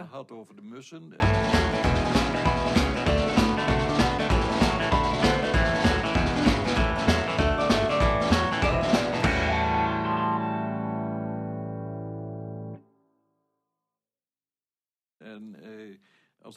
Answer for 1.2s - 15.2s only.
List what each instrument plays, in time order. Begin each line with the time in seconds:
Already playing: clean electric guitar A4
1.21 upright bass G2, clean electric guitar A2 E3, steel-string acoustic guitar G3 C#4 G4 A4, upright piano C#5 E5 A5, kick, snare
1.32 snare
1.40 steel-string acoustic guitar G3 C#4 G4 A4, upright piano C#5 E5 A5, muted upright bass stroke, snare
1.48 upright piano C#5 E5 A5, snare
1.52 upright bass D#2, steel-string acoustic guitar A2 E3 G3 C#4 G4 A4, clean electric guitar A2 F#3, kick, snare, hi-hat pedal
1.71 clean electric guitar A2 E3, steel-string acoustic guitar G3 C#4 G4 A4, upright piano C#5 E5 A5, snare
1.83 upright bass E1, clean electric guitar E2 B2, steel-string acoustic guitar E3 G#3 D4 E4 B4, upright piano B4 E5 G#5, kick, snare
1.94 snare
2.03 steel-string acoustic guitar D4 E4 B4, upright piano B4 E5 G#5, muted upright bass stroke, snare
2.10 steel-string acoustic guitar E3, snare
2.15 upright bass G#1, clean electric guitar E2 C#3, steel-string acoustic guitar G#3 D4 E4 B4, upright piano B4 E5 G#5, kick, snare, hi-hat pedal
2.33 upright bass B1, clean electric guitar E2 B2, steel-string acoustic guitar D4 E4 B4, upright piano B4 E5 G#5, snare
2.44 upright bass B1, clean electric guitar E2 B2 B5, steel-string acoustic guitar G#3 D4 E4 B4, upright piano B4 E5 G#5, kick, snare
2.56 snare
2.64 upright bass C#2, steel-string acoustic guitar D4 E4 B4, upright piano B4 E5 G#5, clean electric guitar E5, snare
2.71 steel-string acoustic guitar E3, snare
2.75 upright bass C#2, clean electric guitar E2 C#3 C#5, steel-string acoustic guitar G#3 D4 E4 B4, upright piano B4 E5 G#5, kick, snare, hi-hat pedal
2.94 clean electric guitar E2 B2 B4, steel-string acoustic guitar D4 E4 B4, upright piano B4 E5 G#5, snare
3.06 upright bass D2, clean electric guitar D3 A3 D5, steel-string acoustic guitar D3 A3 C4 F#4 A4, upright piano D5 F#5 A5, kick, snare
3.16 snare
3.26 steel-string acoustic guitar F#4 A4, clean electric guitar A4, upright piano D5 F#5 A5, muted upright bass stroke, snare
3.30 steel-string acoustic guitar C4, snare
3.36 upright bass A2, clean electric guitar D3 B3 F#4, steel-string acoustic guitar D3 A3 C4 F#4 A4, upright piano D5 A5, kick, snare, hi-hat pedal
3.57 clean electric guitar D3 A3 E4, steel-string acoustic guitar C4 F#4 A4, upright piano D5 F#5 A5, muted upright bass stroke, snare
3.67 upright bass C3, clean electric guitar D3 A3 F#4, steel-string acoustic guitar A3 C4 F#4, upright piano D5 F#5 A5, kick, snare
3.71 steel-string acoustic guitar A4
3.78 snare
3.87 clean electric guitar D4, steel-string acoustic guitar F#4 A4, upright piano D5 F#5 A5, muted upright bass stroke, snare
3.91 steel-string acoustic guitar C4, snare
3.99 upright bass B2, steel-string acoustic guitar D3 A3 C4 F#4 A4, clean electric guitar D3 B3, upright piano D5 F#5 A5, kick, snare, hi-hat pedal
4.18 clean electric guitar D3 A3, steel-string acoustic guitar C4 F#4 A4, upright piano D5 F#5 A5, muted upright bass stroke, snare
4.29 upright bass A1, clean electric guitar A2 E3, steel-string acoustic guitar A2 E3 G3 C#4 G4 A4, upright piano C#5 E5 A5, kick, snare
4.40 snare
4.49 steel-string acoustic guitar G3 C#4 G4 A4, upright piano C#5 E5 A5, muted upright bass stroke, snare
4.55 snare
4.60 upright bass C#2, clean electric guitar A2 F#3, steel-string acoustic guitar A2 E3 G3 C#4 G4 A4, upright piano C#5 E5 A5, kick, snare, hi-hat pedal
4.79 upright bass C#2, clean electric guitar A2 E3, steel-string acoustic guitar C#4 G4 A4, upright piano C#5 E5 A5, snare
4.84 steel-string acoustic guitar G3
4.91 upright bass D2, clean electric guitar D3 A3 B5, steel-string acoustic guitar A3 C4 F#4, upright piano D5 F#5 A5, kick, snare
4.95 steel-string acoustic guitar A4
5.03 snare
5.10 upright bass B2, steel-string acoustic guitar F#4 A4, upright piano D5 F#5 A5, clean electric guitar E5, snare
5.15 steel-string acoustic guitar C4, snare
5.22 clean electric guitar D3 B3 C5, upright bass D3, steel-string acoustic guitar D3 A3 C4 F#4 A4, upright piano D5 A5, kick, snare, hi-hat pedal
5.42 clean electric guitar D3 A3 B4, steel-string acoustic guitar C4 F#4 A4, upright piano D5 F#5 A5, muted upright bass stroke, snare
5.53 upright bass A1, steel-string acoustic guitar A2 E3 G3 C#4 E4 A4, clean electric guitar A2 E3 C5, upright piano C#5 E5 A5, kick, snare
5.64 snare
5.73 steel-string acoustic guitar G3 C#4 E4 A4, clean electric guitar A4, upright piano C#5 E5 A5, snare
5.79 snare
5.84 upright bass D#2, steel-string acoustic guitar A2 E3 G3 C#4 E4 A4, clean electric guitar A2 F#3 F#4, upright piano C#5 E5 A5, kick, snare, hi-hat pedal
6.03 clean electric guitar A2 E3 E4, steel-string acoustic guitar G3 C#4 E4 A4, upright piano C#5 E5 A5, muted upright bass stroke, snare
6.14 upright bass E1, clean electric guitar E2 B2 F#4, steel-string acoustic guitar G#3 D4 E4 B4, upright piano B4 E5 G#5, kick, snare
6.25 snare
6.34 clean electric guitar D4, steel-string acoustic guitar D4 E4 B4, upright piano B4 E5 G#5, muted upright bass stroke, snare
6.41 snare
6.45 upright bass G#1, clean electric guitar E2 C#3, steel-string acoustic guitar E3 G#3 D4 E4 B4, upright piano B4 E5 G#5, kick, snare, hi-hat pedal
6.64 clean electric guitar E2 B2, steel-string acoustic guitar D4 E4 B4, upright piano B4 E5 G#5, muted upright bass stroke, snare
6.75 upright bass A1, steel-string acoustic guitar A2 E3 G3 C#4 E4 A4, clean electric guitar A2 E3, upright piano C#5 E5 A5, kick, snare
6.96 steel-string acoustic guitar G3 C#4 E4 A4, upright piano C#5 E5 A5, muted upright bass stroke, snare
7.06 upright bass E2, clean electric guitar A2 F#3 E5, steel-string acoustic guitar G3 C#4 E4, upright piano C#5 E5, snare, hi-hat pedal
7.10 steel-string acoustic guitar A4
7.26 clean electric guitar A2 E3, steel-string acoustic guitar G3 C#4 E4 A4, upright piano C#5 E5 A5, muted upright bass stroke, snare
7.38 upright bass D2, steel-string acoustic guitar D3 A3 C4 F#4 A4, clean electric guitar D3 A3, upright piano D5 F#5 A5, kick, snare
7.58 steel-string acoustic guitar C4 F#4 A4, upright piano D5 F#5 A5, clean electric guitar D5, snare
7.69 upright bass G1, clean electric guitar D3 A3 E5, steel-string acoustic guitar A3 C4 F#4 A4, upright piano D5 F#5 A5, snare, hi-hat pedal
7.89 clean electric guitar D3 A3 D5, steel-string acoustic guitar C4 F#4 A4, upright piano D5 F#5 A5, snare
8.00 upright bass A1, steel-string acoustic guitar A2 E3 G3 C#4 E4 A4, clean electric guitar A2 E3, upright piano C#5 E5 A5, kick, snare
8.19 steel-string acoustic guitar G3 C#4 E4 A4, upright piano C#5 E5 A5, muted upright bass stroke, snare
8.26 snare
8.30 upright bass E2, clean electric guitar A2 F#3 C#5, steel-string acoustic guitar G3 C#4 E4, upright piano C#5 E5 A5, snare, hi-hat pedal
8.34 steel-string acoustic guitar A4
8.50 clean electric guitar A2 E3, steel-string acoustic guitar C#4 E4 A4, upright piano C#5 E5 A5, muted upright bass stroke, snare
8.55 steel-string acoustic guitar G3
8.61 upright bass E1, clean electric guitar E2 B2 C5 E5, steel-string acoustic guitar E3 G#3 D4 E4 B4, upright piano B4 E5 G#5, kick, snare
8.81 steel-string acoustic guitar D4 E4 B4, upright piano B4 E5 G#5, clean electric guitar C5 E5, muted upright bass stroke, snare
8.87 snare
8.92 upright bass A1, clean electric guitar E2 B2 D5 F#5, steel-string acoustic guitar G#3 D4 E4 B4, upright piano B4 E5 G#5, snare, hi-hat pedal
9.12 upright bass G#1, clean electric guitar E2 B2 A5, steel-string acoustic guitar D4 E4 B4, upright piano B4 E5 G#5, snare
9.20 upright bass A1, steel-string acoustic guitar A2 E3, clean electric guitar A2 E3, upright piano C#5 E5, kick, floor tom, crash
9.25 clean electric guitar G3 C#4 F#4, steel-string acoustic guitar G3 C#4, upright piano A5
9.29 steel-string acoustic guitar F#4 B4
9.44 clean electric guitar F#5 A5
9.54 clean electric guitar F#5 A5
9.74 clean electric guitar F#5 A5
9.85 clean electric guitar A5 C6
10.05 clean electric guitar A5 C6
10.17 clean electric guitar A5 C6
10.37 clean electric guitar A5